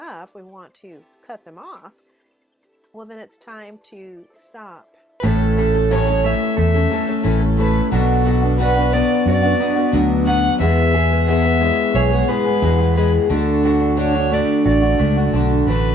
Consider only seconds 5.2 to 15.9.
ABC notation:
X:1
M:4/4
L:1/16
Q:1/4=89
K:A
V:1 name="Fiddle"
A4 c2 e2 e4 z2 B2 | A4 B2 d2 d4 z2 f2 | e4 e4 c2 B4 B2 | A4 c2 d2 d4 z2 B2 |]
V:2 name="Twelve-string acoustic guitar"
[A,,E,A,CA]2 [E,A,CA] [A,CA] [A,,E,A,CA] [A,CA] [E,A,CA]3 [A,CA] [E,A,CA] [A,CA] [A,,E,A,CA] [A,CA] [E,A,CA]2 | [B,,F,B,DF]2 [F,B,DF] [B,DF] [B,,F,B,DF] [B,DF] [F,B,DF]3 [B,DF] [F,B,DF] [B,DF] [B,,F,B,DF]2 [F,B,DF]2 | [E,,B,,E,G,B,G]2 [E,G,B,G] [E,G,B,G] [E,,B,,E,G,B,G] [E,G,B,G] [E,G,B,G]3 [E,G,B,G] [E,G,B,G] [E,G,B,G] [E,,B,,E,G,B,G] [E,G,B,G] [E,G,B,G]2 | [D,A,DF]2 [D,A,DF] [A,DF] [D,A,DF] [A,DF] [D,A,DF]3 [A,DF] [D,A,DF] [A,DF] [D,A,DF]2 [D,A,DF]2 |]
V:3 name="Clean electric guitar"
A,,2 A2 C2 A,2 A2 A,2 E,2 A,2 | B,,2 F2 D2 B,2 F2 B,2 F,2 B,2 | E,,2 G2 B,2 G,2 G2 G,2 E,2 G,2 | D,2 F2 D2 A,2 F2 A,2 D,2 A,2 |]
V:4 name="Fingered electric bass" clef=bass
A,,,8 E,,2 z2 A,,,4 | B,,,8 F,,2 z2 D,,4 | E,,8 B,,,2 z2 E,,4 | D,,8 A,,,2 C,,2 B,,,2 A,,,2 |]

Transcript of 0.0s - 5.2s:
up, we want to cut them off, well, then it's time to stop